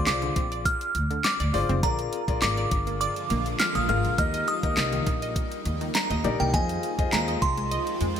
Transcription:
0.00 0.87 F4 medium
0.00 0.87 G#4 medium
0.00 0.87 C5 medium
0.00 0.87 D5 medium
0.07 0.29 C2 loud
0.07 0.17 D5 loud
0.07 0.62 D6 loud
0.07 snare loud
0.07 clap loud
0.07 closed hi-hat medium
0.22 0.31 D3 medium
0.22 closed hi-hat soft
0.36 0.70 A#1 medium
0.36 0.46 C4 medium
0.36 kick loud
0.36 closed hi-hat medium
0.52 0.61 D5 medium
0.52 closed hi-hat medium
0.65 1.26 F6 loud
0.65 kick loud
0.65 closed hi-hat medium
0.81 closed hi-hat medium
0.95 1.17 D2 medium
0.95 closed hi-hat medium
1.11 1.19 D3 medium
1.11 closed hi-hat medium
1.24 1.66 D6 loud
1.24 snare medium
1.24 clap loud
1.24 closed hi-hat loud
1.40 1.50 D2 medium
1.40 1.49 D5 medium
1.40 closed hi-hat medium
1.54 1.65 G1 medium
1.54 1.78 F4 medium
1.54 1.78 G#4 medium
1.54 1.78 C5 medium
1.54 1.78 D5 medium
1.54 open hi-hat medium
1.69 1.80 F1 loud
1.69 1.78 C4 medium
1.69 closed hi-hat soft
1.83 2.05 A#1 loud
1.83 4.16 D3 medium
1.83 1.93 D3 loud
1.83 4.16 F3 medium
1.83 4.16 G#3 medium
1.83 6.50 A#3 medium
1.83 2.19 F4 medium
1.83 4.16 F4 medium
1.83 2.19 G#4 medium
1.83 2.19 A#4 medium
1.83 2.19 D5 medium
1.83 2.44 A#5 loud
1.83 kick loud
1.83 closed hi-hat medium
1.99 closed hi-hat medium
2.13 closed hi-hat medium
2.28 2.38 A#1 loud
2.28 3.22 F4 medium
2.28 3.22 G#4 medium
2.28 3.22 A#4 medium
2.28 3.22 D5 medium
2.28 kick medium
2.28 closed hi-hat medium
2.42 2.64 G#1 loud
2.42 2.52 A#3 medium
2.42 2.99 D6 loud
2.42 snare loud
2.42 clap loud
2.42 closed hi-hat medium
2.57 2.66 D5 medium
2.57 closed hi-hat soft
2.71 3.05 G1 medium
2.71 kick loud
2.71 closed hi-hat medium
2.87 2.96 A#3 medium
2.87 closed hi-hat medium
3.01 3.11 D5 loud
3.01 3.61 D6 loud
3.01 closed hi-hat medium
3.16 closed hi-hat medium
3.30 3.52 A#1 loud
3.30 3.40 A#3 medium
3.30 closed hi-hat medium
3.46 closed hi-hat medium
3.60 3.76 F6 loud
3.60 snare loud
3.60 clap loud
3.60 closed hi-hat loud
3.75 3.86 A#1 medium
3.75 3.84 A#3 medium
3.75 3.90 D#6 loud
3.75 closed hi-hat medium
3.89 4.01 G#1 loud
3.89 4.13 F4 medium
3.89 4.13 G#4 medium
3.89 4.13 A#4 medium
3.89 4.13 F5 medium
3.89 4.17 F6 loud
3.89 closed hi-hat medium
4.05 4.15 A#1 loud
4.05 closed hi-hat soft
4.18 4.40 D#2 loud
4.18 6.51 G3 medium
4.18 4.54 D#4 medium
4.18 6.51 D#4 medium
4.18 4.54 G4 medium
4.18 4.54 A#4 medium
4.18 4.54 D#5 medium
4.18 4.46 F6 loud
4.18 kick loud
4.18 closed hi-hat medium
4.34 4.43 D#5 medium
4.34 closed hi-hat medium
4.48 5.99 D#6 loud
4.48 closed hi-hat medium
4.63 4.74 D#2 loud
4.63 4.72 A#3 medium
4.63 5.57 D#4 medium
4.63 5.57 G4 medium
4.63 5.58 A#4 medium
4.63 5.58 D#5 medium
4.63 kick medium
4.63 closed hi-hat medium
4.77 4.99 C2 loud
4.77 4.87 D#5 medium
4.77 snare loud
4.77 clap loud
4.77 closed hi-hat medium
4.93 5.02 D#3 medium
4.93 closed hi-hat soft
5.07 5.40 A#1 loud
5.07 5.17 A#3 medium
5.07 kick loud
5.07 closed hi-hat medium
5.22 5.31 D#5 medium
5.22 closed hi-hat medium
5.36 kick loud
5.36 closed hi-hat medium
5.52 closed hi-hat medium
5.65 5.87 D#2 loud
5.65 closed hi-hat medium
5.81 5.90 D#3 medium
5.81 closed hi-hat medium
5.95 6.41 A#5 medium
5.95 snare loud
5.95 clap loud
5.95 closed hi-hat loud
6.10 6.21 D#2 loud
6.10 6.19 D#5 medium
6.10 closed hi-hat medium
6.24 6.36 A#1 loud
6.24 6.48 D#4 medium
6.24 6.48 G4 medium
6.24 6.48 A#4 medium
6.24 6.48 D5 medium
6.24 closed hi-hat medium
6.40 6.55 C2 loud
6.40 6.49 A#3 medium
6.40 6.46 G5 medium
6.40 closed hi-hat soft
6.53 6.76 F2 loud
6.53 8.20 D#3 medium
6.53 6.64 D#3 loud
6.53 8.20 F3 medium
6.53 8.20 G#3 medium
6.53 8.20 C4 medium
6.53 6.89 F4 medium
6.53 8.20 F4 medium
6.53 6.89 G#4 medium
6.53 6.89 C5 medium
6.53 6.90 D#5 medium
6.53 7.14 G#5 loud
6.53 kick loud
6.53 closed hi-hat medium
6.69 closed hi-hat medium
6.83 closed hi-hat medium
6.98 7.09 F2 loud
6.98 7.93 F4 medium
6.98 7.93 G#4 medium
6.98 7.93 C5 medium
6.98 7.93 D#5 medium
6.98 kick medium
6.98 closed hi-hat medium
7.12 7.35 D#2 loud
7.12 7.22 G#3 loud
7.12 7.40 A#5 loud
7.12 snare loud
7.12 clap loud
7.12 closed hi-hat medium
7.28 7.37 D#5 medium
7.28 closed hi-hat soft
7.42 7.76 C2 medium
7.42 8.20 C6 loud
7.42 kick loud
7.42 closed hi-hat medium
7.57 7.66 G#3 medium
7.57 closed hi-hat medium
7.71 7.81 D#5 loud
7.71 closed hi-hat medium
7.87 closed hi-hat medium
8.01 8.20 F2 medium
8.01 8.11 G#3 medium
8.01 closed hi-hat medium
8.16 closed hi-hat medium

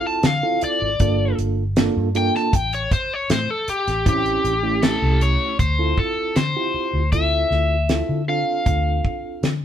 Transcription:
0.00 0.28 C4 medium
0.00 0.28 E4 medium
0.00 0.28 F4 medium
0.00 0.28 A4 medium
0.07 0.24 A5 medium
0.23 0.40 D3 loud
0.23 0.62 F5 loud
0.23 snare loud
0.23 closed hi-hat medium
0.43 0.89 C4 medium
0.43 0.89 E4 medium
0.43 0.89 F4 medium
0.43 0.89 A4 medium
0.61 1.37 D5 medium
0.61 muted fingered electric bass stroke soft
0.61 closed hi-hat medium
0.82 0.98 G#1 medium
1.00 1.33 G1 loud
1.00 1.62 A#3 medium
1.00 1.62 D4 medium
1.00 1.62 F4 medium
1.00 1.63 A4 medium
1.00 kick loud
1.00 closed hi-hat medium
1.38 1.88 G1 medium
1.38 closed hi-hat medium
1.76 2.08 A#3 medium
1.76 2.08 D4 medium
1.76 2.08 F4 medium
1.76 2.08 A4 loud
1.76 snare loud
1.76 closed hi-hat medium
1.96 2.29 G2 medium
2.15 2.53 A#3 medium
2.15 2.53 D4 medium
2.15 2.53 F4 medium
2.15 2.53 A4 medium
2.15 2.35 G5 loud
2.15 closed hi-hat medium
2.35 2.55 A5 medium
2.35 snare soft
2.53 2.86 A1 loud
2.53 2.73 G5 medium
2.53 kick loud
2.53 closed hi-hat medium
2.73 2.92 C#5 loud
2.73 closed hi-hat soft
2.91 3.14 C5 loud
2.91 kick medium
2.91 closed hi-hat medium
3.14 3.31 C#5 medium
3.30 3.46 A2 loud
3.30 3.50 C5 loud
3.30 snare loud
3.30 closed hi-hat medium
3.50 3.68 A4 medium
3.68 4.06 G4 medium
3.68 muted fingered electric bass stroke soft
3.68 closed hi-hat medium
3.87 4.37 A1 medium
3.87 snare soft
3.87 closed hi-hat soft
4.06 4.53 C4 medium
4.06 4.53 C#4 medium
4.06 4.53 E4 medium
4.06 4.53 G4 medium
4.06 5.57 G4 loud
4.06 kick loud
4.06 closed hi-hat medium
4.26 closed hi-hat soft
4.44 4.94 A1 medium
4.44 closed hi-hat medium
4.63 5.56 A3 medium
4.63 5.56 C#4 medium
4.63 5.56 E4 medium
4.63 5.56 G4 medium
4.83 5.23 A4 medium
4.83 snare loud
4.83 closed hi-hat medium
5.02 5.35 C2 medium
5.21 5.57 C#5 medium
5.21 closed hi-hat medium
5.59 5.92 D2 medium
5.59 5.99 C5 medium
5.59 kick loud
5.59 closed hi-hat medium
5.79 6.40 C4 medium
5.79 6.40 E4 medium
5.79 6.41 F4 medium
5.79 6.41 A4 medium
5.98 6.38 A4 medium
5.98 kick medium
6.36 6.53 D3 medium
6.36 7.12 C5 medium
6.36 snare loud
6.36 closed hi-hat medium
6.56 7.02 C4 medium
6.56 7.02 E4 medium
6.56 7.02 F4 medium
6.56 7.02 G4 medium
6.74 muted fingered electric bass stroke soft
6.93 7.43 D2 medium
7.12 7.75 C4 medium
7.12 7.75 E4 medium
7.12 7.75 F4 medium
7.12 7.75 A4 medium
7.12 8.24 E5 medium
7.12 kick medium
7.12 closed hi-hat medium
7.51 8.01 D2 medium
7.51 snare soft
7.89 8.21 C4 medium
7.89 8.21 E4 medium
7.89 8.21 F4 medium
7.89 8.21 A4 medium
7.89 snare medium
7.89 closed hi-hat medium
8.09 8.42 D3 medium
8.28 9.52 C4 medium
8.28 9.52 D4 medium
8.28 9.52 F4 medium
8.28 9.52 A4 medium
8.28 9.64 F5 loud
8.66 8.99 D2 medium
8.66 kick loud
8.66 closed hi-hat medium
9.05 kick medium
9.43 9.60 D3 medium
9.43 snare loud
9.43 closed hi-hat medium

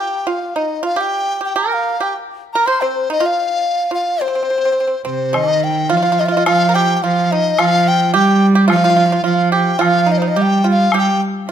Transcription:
0.00 0.25 G4 medium
0.00 0.30 G5 medium
0.27 0.54 F4 medium
0.27 0.58 F5 medium
0.56 0.82 D#4 medium
0.56 0.84 D#5 medium
0.83 0.97 F4 medium
0.83 1.03 F5 medium
0.96 1.37 G4 medium
1.01 1.43 G5 medium
1.41 1.54 G4 medium
1.45 1.59 G5 medium
1.56 1.95 A#4 medium
1.56 1.76 A#5 medium
1.74 2.04 F5 medium
2.00 2.12 G4 medium
2.00 2.15 G5 medium
2.53 2.67 A#4 medium
2.53 2.68 A#5 medium
2.66 2.81 C5 medium
2.66 2.82 C6 medium
2.81 3.08 C4 medium
2.81 3.09 C5 medium
3.10 3.20 D#4 medium
3.10 3.27 D#5 medium
3.20 3.87 F4 medium
3.26 3.94 F5 medium
3.91 4.17 F4 medium
3.91 4.24 F5 medium
4.21 4.27 C4 medium
4.21 5.05 C5 medium
4.28 4.34 C4 soft
4.35 4.41 C4 soft
4.43 4.49 C4 soft
4.50 4.57 C4 soft
4.58 4.64 C4 soft
4.65 4.71 C4 soft
4.72 4.79 C4 soft
4.80 4.86 C4 soft
4.87 4.94 C4 soft
5.05 5.35 C3 medium
5.05 5.31 C4 medium
5.05 5.36 C5 medium
5.33 5.93 D#3 medium
5.33 5.86 D#4 medium
5.33 5.65 D#5 loud
5.33 high woodblock medium
5.64 5.91 G5 medium
5.90 6.47 F3 medium
5.90 5.96 F4 medium
5.90 6.21 F5 medium
5.97 6.01 F4 soft
6.03 6.11 F4 medium
6.12 6.19 F4 medium
6.19 6.27 F4 medium
6.19 6.28 D#5 medium
6.26 6.35 F4 medium
6.26 6.34 F5 medium
6.32 6.46 D#5 medium
6.37 6.43 F4 medium
6.46 6.99 F3 medium
6.46 6.66 F4 medium
6.46 6.76 F5 loud
6.46 high woodblock medium
6.69 6.75 A#4 medium
6.75 7.01 G4 medium
6.75 6.97 G5 medium
6.97 7.04 G5 medium
7.03 7.55 F3 medium
7.03 7.29 F4 medium
7.03 7.33 F5 medium
7.31 7.57 D#4 medium
7.31 7.61 D#5 medium
7.59 8.16 F3 medium
7.59 8.10 F4 medium
7.59 7.89 F5 loud
7.59 high woodblock medium
7.88 8.14 G5 loud
8.14 8.71 G3 medium
8.14 8.52 G4 medium
8.14 8.47 G5 medium
8.55 8.67 G4 medium
8.68 9.23 F3 medium
8.68 8.75 F4 medium
8.68 high woodblock medium
8.72 9.22 F5 loud
8.76 8.83 F4 medium
8.84 8.89 F4 medium
8.90 8.95 F4 medium
8.96 9.04 F4 medium
9.06 9.11 F4 soft
9.12 9.20 F4 medium
9.24 9.76 F3 medium
9.24 9.50 F4 medium
9.24 9.52 F5 medium
9.52 9.79 G4 medium
9.52 9.84 G5 medium
9.79 10.37 F3 medium
9.79 10.06 F4 medium
9.79 10.13 F5 loud
9.79 high woodblock soft
10.06 10.20 D#4 medium
10.12 10.20 D#5 medium
10.18 10.35 D#4 medium
10.18 10.29 C5 medium
10.28 10.43 D#5 medium
10.36 10.91 G3 medium
10.36 10.62 G4 medium
10.42 10.67 G5 medium
10.64 10.90 F4 medium
10.71 10.94 F5 medium
10.91 11.18 G3 medium
10.91 11.19 G4 medium
10.91 high woodblock medium
10.98 11.21 G5 medium
11.47 11.52 F3 medium

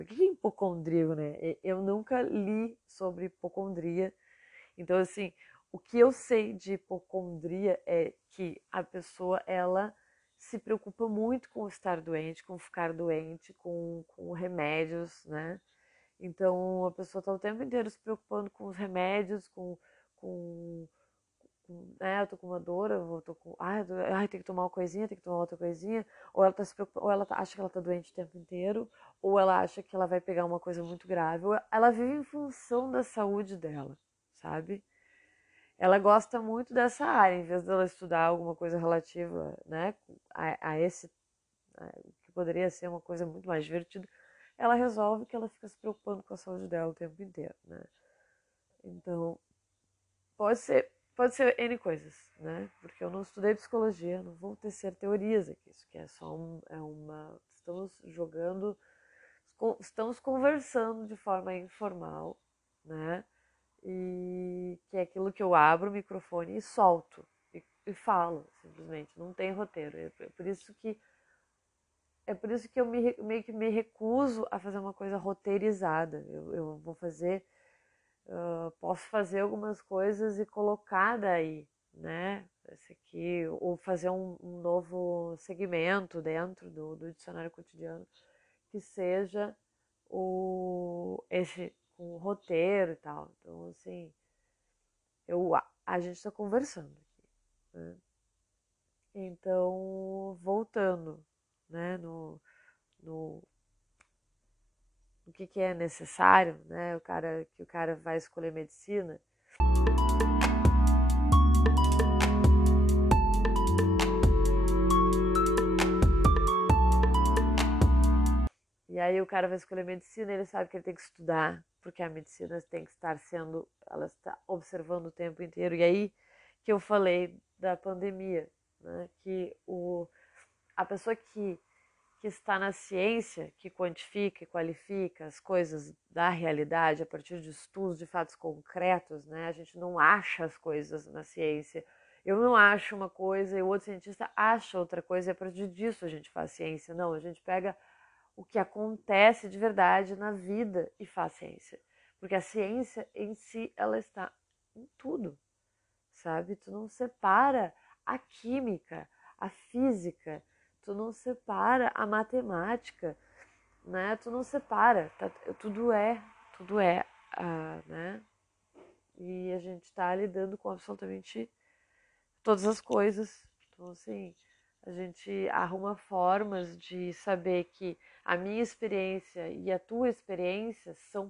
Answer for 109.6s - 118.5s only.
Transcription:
109.60 110.61 B1 loud
109.60 111.30 A3 medium
109.60 111.30 B3 medium
109.60 111.30 D4 loud
109.60 109.95 A5 loud
109.75 closed hi-hat medium
109.87 cross-stick loud
109.98 110.83 B5 loud
109.98 closed hi-hat soft
110.09 closed hi-hat medium
110.20 cross-stick loud
110.20 closed hi-hat medium
110.43 clap loud
110.43 closed hi-hat medium
110.65 111.30 B1 loud
110.65 kick loud
110.65 closed hi-hat medium
110.87 closed hi-hat medium
111.10 closed hi-hat medium
111.32 112.40 C#2 loud
111.32 113.10 C#3 medium
111.32 113.10 G#3 medium
111.32 113.10 B3 medium
111.32 113.10 F#4 medium
111.32 111.74 C#6 medium
111.32 closed hi-hat medium
111.55 closed hi-hat medium
111.66 cross-stick loud
111.77 112.63 B5 loud
111.77 closed hi-hat soft
111.84 closed hi-hat medium
111.92 closed hi-hat medium
111.99 cross-stick loud
111.99 closed hi-hat medium
112.22 clap loud
112.22 closed hi-hat medium
112.44 113.09 C#2 loud
112.44 kick loud
112.44 closed hi-hat medium
112.66 closed hi-hat medium
112.89 closed hi-hat medium
113.11 113.69 F#1 loud
113.11 116.66 F#3 medium
113.11 116.66 E4 medium
113.11 116.66 F#4 medium
113.11 116.66 A4 loud
113.11 113.53 A5 loud
113.11 kick loud
113.11 closed hi-hat medium
113.34 closed hi-hat medium
113.45 cross-stick loud
113.56 114.41 B5 medium
113.56 closed hi-hat soft
113.67 113.97 F#2 loud
113.67 closed hi-hat medium
113.78 cross-stick loud
113.78 closed hi-hat medium
113.95 114.22 F#1 loud
114.01 clap loud
114.01 closed hi-hat medium
114.23 115.98 F#1 loud
114.23 kick medium
114.23 closed hi-hat medium
114.45 closed hi-hat medium
114.68 closed hi-hat medium
114.90 115.33 C#6 medium
114.90 closed hi-hat medium
115.13 closed hi-hat medium
115.35 116.21 E6 medium
115.35 closed hi-hat soft
115.46 closed hi-hat medium
115.57 cross-stick loud
115.57 closed hi-hat medium
115.80 clap loud
115.80 closed hi-hat medium
116.02 116.24 F#1 loud
116.02 kick loud
116.02 closed hi-hat medium
116.24 116.46 F#1 loud
116.24 116.46 D6 medium
116.24 kick loud
116.24 closed hi-hat medium
116.36 cross-stick medium
116.47 116.69 C#6 medium
116.47 closed hi-hat medium
116.70 117.77 B1 loud
116.70 118.47 A3 medium
116.70 118.47 B3 medium
116.70 118.47 D4 loud
116.70 117.12 A5 loud
116.70 kick loud
116.70 closed hi-hat medium
116.92 closed hi-hat medium
117.03 cross-stick loud
117.14 118.00 B5 medium
117.14 closed hi-hat soft
117.26 closed hi-hat medium
117.36 cross-stick loud
117.36 closed hi-hat medium
117.59 clap loud
117.59 closed hi-hat medium
117.81 118.46 B1 loud
117.81 kick loud
117.81 closed hi-hat medium
118.04 closed hi-hat medium
118.26 closed hi-hat medium

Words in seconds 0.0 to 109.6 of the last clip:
O que é hipocondríaco, né? Eu nunca li sobre hipocondria. Então, assim, o que eu sei de hipocondria é que a pessoa, ela se preocupa muito com estar doente, com ficar doente, com, com remédios, né? Então a pessoa está o tempo inteiro se preocupando com os remédios, com. com, com né, eu tô com uma dor, eu tô com. Ai, tô, ai, tem que tomar uma coisinha, tem que tomar outra coisinha. Ou ela, tá se ou ela tá, acha que ela está doente o tempo inteiro, ou ela acha que ela vai pegar uma coisa muito grave. Ela vive em função da saúde dela, sabe? Ela gosta muito dessa área, em vez dela estudar alguma coisa relativa né, a, a esse. A, que poderia ser uma coisa muito mais divertida ela resolve que ela fica se preocupando com a saúde dela o tempo inteiro, né? Então, pode ser, pode ser N coisas, né? Porque eu não estudei psicologia, não vou tecer teorias aqui, isso que é só um, é uma, estamos jogando, estamos conversando de forma informal, né? E que é aquilo que eu abro o microfone e solto, e, e falo, simplesmente, não tem roteiro, é por isso que é por isso que eu me, meio que me recuso a fazer uma coisa roteirizada. Eu, eu vou fazer, uh, posso fazer algumas coisas e colocar daí, né? Esse aqui, ou fazer um, um novo segmento dentro do, do, dicionário cotidiano que seja o esse com o roteiro e tal. Então, assim, eu, a gente está conversando aqui. Né? Então, voltando né, no, no, no que, que é necessário, né, o cara, que o cara vai escolher medicina,